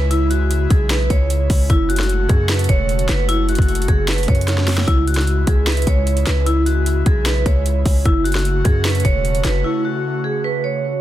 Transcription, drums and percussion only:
0.11 closed hi-hat medium
0.31 closed hi-hat medium
0.51 closed hi-hat medium
0.70 kick loud
0.70 closed hi-hat medium
0.90 snare loud
0.90 clap loud
0.90 closed hi-hat medium
1.10 kick medium
1.10 closed hi-hat medium
1.30 closed hi-hat medium
1.50 kick loud
1.50 open hi-hat medium
1.70 kick loud
1.70 closed hi-hat medium
1.90 closed hi-hat medium
1.96 snare medium
1.96 closed hi-hat medium
2.03 closed hi-hat medium
2.09 closed hi-hat medium
2.29 kick loud
2.29 closed hi-hat medium
2.49 snare loud
2.49 clap medium
2.49 closed hi-hat soft
2.54 closed hi-hat medium
2.59 closed hi-hat medium
2.64 closed hi-hat medium
2.69 kick medium
2.69 closed hi-hat medium
2.89 closed hi-hat medium
2.99 closed hi-hat medium
3.09 snare loud
3.09 clap medium
3.09 closed hi-hat medium
3.29 closed hi-hat medium
3.49 closed hi-hat soft
3.55 kick medium
3.55 closed hi-hat medium
3.62 closed hi-hat medium
3.68 closed hi-hat medium
3.75 closed hi-hat medium
3.82 closed hi-hat medium
3.88 kick loud
3.88 closed hi-hat medium
4.08 snare loud
4.08 clap medium
4.08 closed hi-hat medium
4.13 closed hi-hat medium
4.18 closed hi-hat medium
4.23 closed hi-hat medium
4.28 kick medium
4.28 closed hi-hat soft
4.35 closed hi-hat medium
4.41 closed hi-hat medium
4.48 snare medium
4.48 closed hi-hat medium
4.58 snare medium
4.68 snare loud
4.68 open hi-hat medium
4.78 snare loud
4.88 kick loud
4.88 closed hi-hat medium
5.08 closed hi-hat medium
5.14 snare medium
5.14 closed hi-hat medium
5.21 closed hi-hat medium
5.27 closed hi-hat medium
5.47 kick loud
5.47 closed hi-hat medium
5.67 snare loud
5.67 clap medium
5.67 closed hi-hat soft
5.72 closed hi-hat medium
5.77 closed hi-hat medium
5.82 closed hi-hat medium
5.87 kick medium
5.87 closed hi-hat medium
6.07 closed hi-hat medium
6.17 closed hi-hat medium
6.27 snare loud
6.27 clap medium
6.27 closed hi-hat medium
6.46 closed hi-hat medium
6.66 closed hi-hat medium
6.86 closed hi-hat medium
7.06 kick loud
7.06 closed hi-hat medium
7.26 snare loud
7.26 clap loud
7.26 closed hi-hat medium
7.46 kick medium
7.46 closed hi-hat medium
7.66 closed hi-hat medium
7.86 kick loud
7.86 open hi-hat medium
8.05 kick loud
8.05 closed hi-hat medium
8.25 closed hi-hat medium
8.32 snare medium
8.32 closed hi-hat medium
8.39 closed hi-hat medium
8.45 closed hi-hat medium
8.65 kick loud
8.65 closed hi-hat medium
8.85 snare loud
8.85 clap medium
8.85 closed hi-hat soft
8.90 closed hi-hat medium
8.95 closed hi-hat medium
9.00 closed hi-hat medium
9.05 kick medium
9.05 closed hi-hat medium
9.25 closed hi-hat medium
9.35 closed hi-hat medium
9.45 snare loud
9.45 clap medium
9.45 closed hi-hat medium

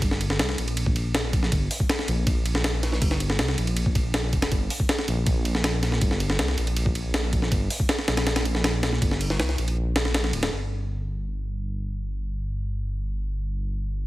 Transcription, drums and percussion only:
0.02 kick loud
0.02 ride medium
0.11 snare soft
0.21 ride medium
0.30 snare medium
0.39 snare loud
0.39 ride medium
0.49 snare medium
0.58 ride medium
0.68 ride soft
0.77 ride medium
0.86 kick loud
0.96 ride medium
1.15 snare loud
1.15 ride medium
1.33 kick loud
1.33 ride medium
1.43 snare soft
1.52 kick loud
1.52 ride medium
1.71 open hi-hat medium
1.80 kick medium
1.90 snare loud
1.90 ride medium
1.99 snare medium
2.08 ride medium
2.27 kick loud
2.27 ride medium
2.46 ride medium
2.55 snare medium
2.64 snare loud
2.64 ride medium
2.83 snare soft
2.83 ride medium
2.92 snare soft
3.02 kick loud
3.02 ride medium
3.11 snare soft
3.20 ride medium
3.30 snare medium
3.39 snare loud
3.39 ride medium
3.48 snare medium
3.58 ride medium
3.67 ride soft
3.77 ride medium
3.86 kick loud
3.95 kick loud
3.95 ride medium
4.14 snare loud
4.14 ride medium
4.33 kick medium
4.33 ride medium
4.42 snare loud
4.42 ride medium
4.52 kick loud
4.52 ride medium
4.70 open hi-hat medium
4.80 kick medium
4.89 snare loud
4.89 ride medium
4.99 snare medium
5.08 ride medium
5.26 kick loud
5.26 ride medium
5.45 ride medium
5.55 snare medium
5.64 snare loud
5.64 ride medium
5.83 snare soft
5.83 ride medium
5.92 snare soft
6.01 kick loud
6.01 ride medium
6.11 snare soft
6.20 ride medium
6.30 snare medium
6.39 snare loud
6.39 ride medium
6.48 snare medium
6.58 ride medium
6.67 ride soft
6.77 ride medium
6.86 kick loud
6.95 ride medium
7.14 snare loud
7.14 ride medium
7.33 kick loud
7.33 ride medium
7.42 snare soft
7.52 kick loud
7.52 ride medium
7.70 open hi-hat medium
7.80 kick loud
7.89 snare loud
7.89 ride medium
7.99 snare medium
8.08 snare loud
8.08 ride medium
8.17 snare loud
8.17 ride medium
8.27 snare loud
8.27 ride medium
8.36 snare loud
8.36 ride medium
8.45 ride medium
8.55 snare medium
8.64 snare loud
8.64 ride medium
8.83 snare loud
8.83 ride medium
8.93 snare soft
9.02 kick loud
9.02 ride medium
9.11 snare soft
9.21 ride medium
9.30 snare medium
9.40 snare loud
9.40 ride medium
9.49 snare medium
9.58 ride medium
9.68 ride soft
9.96 snare loud
9.96 ride medium
10.05 snare soft
10.14 snare loud
10.14 ride medium
10.24 snare soft
10.33 ride medium
10.43 snare loud
10.43 ride medium

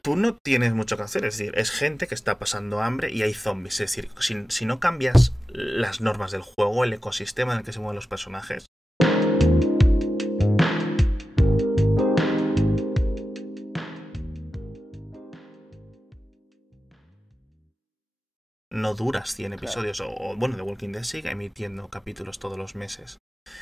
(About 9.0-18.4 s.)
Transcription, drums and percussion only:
9.01 snare loud
9.01 closed hi-hat medium
9.22 closed hi-hat soft
9.41 closed hi-hat loud
9.62 closed hi-hat soft
9.80 kick loud
9.80 closed hi-hat medium
10.01 closed hi-hat soft
10.20 closed hi-hat medium
10.41 closed hi-hat soft
10.59 snare loud
10.59 closed hi-hat medium
10.80 closed hi-hat soft
10.99 kick medium
10.99 closed hi-hat medium
11.20 closed hi-hat soft
11.38 kick loud
11.38 closed hi-hat medium
11.59 closed hi-hat soft
11.78 closed hi-hat medium
11.99 closed hi-hat soft
12.17 snare loud
12.17 closed hi-hat medium
12.38 closed hi-hat soft
12.57 closed hi-hat medium
12.78 closed hi-hat soft
12.96 kick loud
12.96 closed hi-hat medium
13.17 closed hi-hat soft
13.36 closed hi-hat medium
13.57 closed hi-hat soft
13.75 snare loud
13.75 closed hi-hat medium
13.96 closed hi-hat soft
14.15 kick medium
14.15 closed hi-hat medium
14.36 closed hi-hat soft
14.54 kick loud
14.54 closed hi-hat medium
14.75 closed hi-hat soft
14.94 closed hi-hat medium
15.14 closed hi-hat soft
15.33 snare loud
15.33 closed hi-hat medium
15.54 closed hi-hat soft
15.73 closed hi-hat medium
15.93 closed hi-hat soft
16.12 kick loud
16.12 closed hi-hat medium
16.33 closed hi-hat soft
16.52 closed hi-hat medium
16.73 closed hi-hat soft
16.91 snare loud
16.91 closed hi-hat medium
17.12 closed hi-hat soft
17.30 kick medium
17.30 closed hi-hat medium
17.52 closed hi-hat soft

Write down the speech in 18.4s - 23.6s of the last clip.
no duras 100 Claro. episodios, o, o, bueno, The Walking Dead sigue emitiendo capítulos todos los meses,